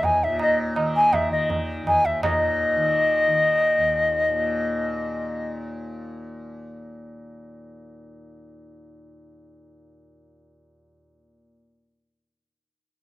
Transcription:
0.00 1.80 D#2 medium
0.00 0.25 A#2 medium
0.00 0.76 D#3 medium
0.00 tabla na medium
0.00 tabla ge medium
0.04 0.25 G#5 loud
0.24 2.25 A#2 medium
0.24 0.41 E5 loud
0.39 0.59 D#5 medium
0.39 tabla na medium
0.76 1.29 D#3 medium
0.76 tabla na medium
0.96 1.15 G#5 loud
1.13 1.32 E5 loud
1.13 tabla na medium
1.13 tabla ge medium
1.29 2.75 D#3 medium
1.29 1.49 D#5 medium
1.50 tabla tin medium
1.50 tabla ge medium
1.81 3.77 D#2 medium
1.87 2.07 G#5 loud
1.87 tabla na medium
1.87 tabla ge medium
2.05 2.23 E5 loud
2.05 tabla te medium
2.23 4.28 A#2 medium
2.23 5.53 D#5 loud
2.23 tabla na loud
2.23 tabla ge loud
2.75 3.27 D#3 medium
3.27 10.42 D#3 medium
3.77 10.92 D#2 medium
4.28 11.43 A#2 medium

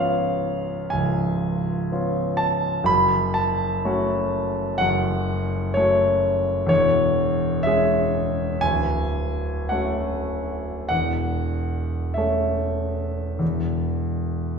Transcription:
0.00 0.88 C#1 soft
0.00 0.88 C#2 soft
0.00 0.88 B3 soft
0.00 0.88 C#4 soft
0.00 0.88 F4 soft
0.00 2.92 C#5 medium
0.00 0.91 F5 medium
0.90 2.86 C#1 soft
0.90 2.86 C#2 soft
0.90 2.39 G#5 medium
1.92 2.86 B3 soft
1.92 2.86 C#4 soft
1.92 2.86 F4 soft
2.37 2.87 A5 medium
2.84 4.74 F#1 soft
2.84 4.74 F#2 medium
2.84 3.36 B5 medium
3.34 4.79 A5 medium
3.85 4.77 A3 soft
3.85 4.77 C#4 soft
3.85 4.77 F#4 soft
4.78 6.66 F#1 soft
4.78 6.66 F#2 medium
4.78 5.74 F#5 medium
5.74 6.67 A3 soft
5.74 6.67 C#4 soft
5.74 6.67 F#4 soft
5.74 6.67 C#5 medium
6.67 8.58 E1 medium
6.67 8.57 E2 medium
6.67 7.64 C#5 medium
7.63 8.59 G#3 soft
7.63 8.59 C#4 soft
7.63 8.60 G#4 soft
7.63 8.62 E5 medium
8.61 10.87 D1 soft
8.61 10.87 D2 soft
8.61 9.69 G#5 medium
9.69 10.87 A3 soft
9.69 10.88 C#4 soft
9.69 10.88 F#4 soft
9.69 10.87 F#5 medium
10.89 13.37 E1 soft
10.89 13.37 E2 soft
10.89 12.16 F#5 medium
12.14 13.37 A3 soft
12.14 13.37 C#4 soft
12.14 14.58 E5 medium
12.18 13.37 A4 soft
13.39 14.58 E1 soft
13.39 14.58 E2 soft

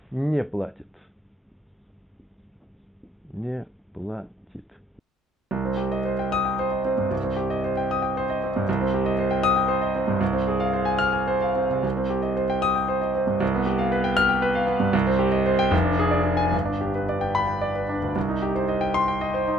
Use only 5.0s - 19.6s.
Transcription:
5.51 7.07 C2 medium
5.65 5.86 C4 soft
5.77 5.99 G4 soft
5.92 6.13 D#5 soft
6.05 6.27 C5 soft
6.19 6.40 G5 soft
6.32 6.53 D#6 medium
6.45 6.67 G5 soft
6.59 6.80 C5 medium
6.71 6.93 D#5 soft
6.85 7.06 C4 soft
6.98 7.19 G2 soft
7.11 8.63 C2 medium
7.24 7.45 C4 soft
7.36 7.58 G4 medium
7.50 7.72 D#5 medium
7.64 7.85 C5 soft
7.77 7.98 G5 medium
7.91 8.11 D#6 medium
8.02 8.23 G5 medium
8.17 8.37 C5 medium
8.30 8.50 D#5 medium
8.44 8.63 C4 medium
8.56 8.68 G2 medium
8.69 10.17 C2 medium
8.81 9.01 C4 medium
8.94 9.14 G4 medium
9.06 9.26 D#5 medium
9.19 9.39 C5 medium
9.31 9.51 G5 medium
9.43 9.64 D#6 medium
9.56 9.77 G5 medium
9.68 9.89 C5 medium
9.82 10.02 D#5 medium
9.95 10.16 C4 medium
10.08 10.21 G2 medium
10.21 11.80 C2 medium
10.33 10.54 C4 medium
10.48 10.68 G#4 medium
10.60 10.81 F5 medium
10.73 10.95 C5 medium
10.85 11.08 G#5 medium
10.99 11.21 F6 medium
11.13 11.36 G#5 soft
11.28 11.50 C5 medium
11.42 11.65 F5 soft
11.56 11.78 C4 soft
11.70 11.84 C3 soft
11.83 13.37 C2 medium
11.97 12.18 C4 soft
12.10 12.32 G4 medium
12.22 12.44 D#5 soft
12.37 12.58 C5 medium
12.50 12.71 G5 medium
12.62 12.84 D#6 medium
12.75 12.97 G5 soft
12.88 13.10 C5 medium
13.01 13.23 D#5 soft
13.15 13.36 C4 soft
13.27 13.41 G2 soft
13.41 14.89 C2 medium
13.54 13.75 B3 medium
13.66 13.87 G4 medium
13.79 13.99 F5 medium
13.92 14.12 B4 medium
14.04 14.25 G5 medium
14.17 14.37 F6 loud
14.29 14.50 G5 medium
14.42 14.63 B4 medium
14.55 14.75 F5 medium
14.67 14.88 B3 medium
14.80 14.93 G2 medium
14.93 15.70 C2 medium
15.07 15.27 C4 medium
15.19 15.40 G4 medium
15.32 15.53 D#5 medium
15.46 15.67 C5 medium
15.59 15.72 G5 medium
15.71 16.50 F1 medium
15.85 16.07 D4 medium
15.99 16.21 G#4 medium
16.11 16.33 D5 medium
16.24 16.47 G#4 medium
16.37 16.52 G#5 medium
16.51 18.11 G1 medium
16.65 16.88 D4 medium
16.81 17.03 G4 soft
16.95 17.16 B4 soft
17.09 17.30 D5 soft
17.21 17.43 G5 medium
17.35 17.56 B5 medium
17.47 17.69 G5 soft
17.61 17.83 D5 medium
17.75 17.97 B4 soft
17.89 18.10 D4 soft
18.02 18.15 D2 soft
18.16 19.58 C2 medium
18.29 18.50 D#4 medium
18.42 18.64 G4 medium
18.55 18.77 C5 medium
18.69 18.90 D#5 medium
18.81 19.03 G5 medium
18.94 19.16 C6 medium
19.08 19.30 G5 medium
19.21 19.43 D#5 medium
19.34 19.55 C5 medium
19.48 19.58 D#4 medium

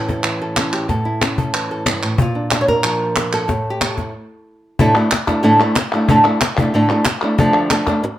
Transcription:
0.00 0.87 A2 medium
0.00 0.22 E3 soft
0.00 0.56 C#4 soft
0.00 0.88 E4 soft
0.08 0.40 A4 soft
0.08 cajon bass medium
0.08 cajon slap soft
0.23 0.87 E3 medium
0.23 clap medium
0.42 0.73 A4 soft
0.57 0.88 C#4 soft
0.57 cajon slap medium
0.57 clap medium
0.73 0.87 G4 soft
0.73 clap medium
0.89 1.86 A2 medium
0.89 1.37 A4 medium
0.89 cajon bass medium
0.89 cajon slap soft
1.05 2.17 E4 soft
1.05 cajon slap soft
1.22 2.17 C#4 soft
1.22 cajon slap medium
1.22 clap medium
1.38 1.70 A4 soft
1.38 cajon bass medium
1.54 2.17 E3 medium
1.54 clap medium
1.71 2.17 A4 medium
1.86 2.02 G2 medium
1.86 cajon slap medium
1.86 clap medium
2.03 2.17 A2 medium
2.03 clap medium
2.18 3.46 A#2 medium
2.18 2.94 F4 medium
2.18 cajon bass medium
2.35 2.50 D4 soft
2.35 cajon slap soft
2.51 3.47 D4 soft
2.51 cajon slap medium
2.51 clap medium
2.61 2.68 C#5 medium
2.68 3.33 A#4 medium
2.68 cajon bass medium
2.68 cajon slap soft
2.84 3.47 F3 medium
2.84 clap medium
3.16 cajon slap medium
3.16 clap medium
3.33 3.80 A4 medium
3.33 clap medium
3.48 4.11 A2 medium
3.48 cajon bass medium
3.48 cajon slap soft
3.65 cajon slap soft
3.70 3.97 G4 medium
3.81 4.79 A4 medium
3.81 cajon slap medium
3.81 clap medium
3.98 4.12 E4 soft
3.98 cajon bass medium
3.98 cajon slap soft
4.79 4.95 A2 medium
4.79 4.95 D3 medium
4.79 4.95 A3 medium
4.79 4.95 D4 medium
4.79 4.95 E4 medium
4.79 4.95 A4 medium
4.79 cajon bass medium
4.96 5.10 A3 soft
4.96 5.10 D4 soft
4.96 5.10 E4 soft
4.96 5.11 A4 medium
5.11 muted nylon-string guitar stroke medium
5.11 cajon slap loud
5.11 clap medium
5.27 5.42 A3 soft
5.27 5.42 D4 soft
5.27 5.43 E4 medium
5.27 5.43 A4 medium
5.27 cajon bass medium
5.27 cajon slap soft
5.27 clap soft
5.43 5.59 A2 medium
5.43 5.59 D3 medium
5.43 5.59 A3 medium
5.43 5.59 D4 medium
5.43 5.60 E4 medium
5.43 5.59 A4 medium
5.60 5.76 A3 soft
5.60 5.76 D4 soft
5.60 5.76 E4 medium
5.60 5.76 A4 medium
5.60 cajon slap soft
5.76 muted nylon-string guitar stroke medium
5.76 cajon slap medium
5.76 clap medium
5.92 6.09 A3 soft
5.92 6.09 D4 soft
5.92 6.09 E4 medium
5.92 6.08 A4 medium
5.92 clap soft
6.08 6.24 A2 medium
6.08 6.25 D3 medium
6.08 6.25 A3 medium
6.08 6.24 D4 medium
6.08 6.24 E4 medium
6.08 6.24 A4 medium
6.08 cajon bass medium
6.25 6.40 A3 soft
6.25 6.40 D4 soft
6.25 6.40 E4 medium
6.25 6.40 A4 medium
6.41 muted nylon-string guitar stroke medium
6.41 cajon slap medium
6.41 clap medium
6.57 6.73 A3 soft
6.57 6.74 D4 medium
6.57 6.73 E4 medium
6.57 6.73 A4 medium
6.57 cajon bass medium
6.57 clap medium
6.74 6.89 A2 medium
6.74 6.89 D3 medium
6.74 6.90 A3 medium
6.74 6.90 D4 medium
6.74 6.89 E4 medium
6.74 6.89 A4 medium
6.90 7.05 A3 soft
6.90 7.06 D4 soft
6.90 7.06 E4 medium
6.90 7.05 A4 medium
6.90 cajon slap soft
7.05 muted nylon-string guitar stroke medium
7.05 cajon slap loud
7.05 clap medium
7.21 7.38 A3 soft
7.21 7.38 D4 soft
7.21 7.38 E4 soft
7.21 7.38 A4 medium
7.21 clap soft
7.38 7.70 D3 medium
7.38 7.70 F3 medium
7.38 7.70 A3 medium
7.38 7.70 D4 medium
7.38 7.71 A4 medium
7.38 cajon bass medium
7.70 7.86 F3 medium
7.70 7.87 A3 medium
7.70 7.87 D4 medium
7.70 7.86 A4 medium
7.70 cajon slap medium
7.70 clap medium
7.87 8.03 A3 soft
7.87 8.03 D4 medium
7.87 8.03 A4 medium
7.87 cajon bass medium
7.87 cajon slap soft
7.87 clap medium
8.03 muted nylon-string guitar stroke medium
8.03 cajon slap soft

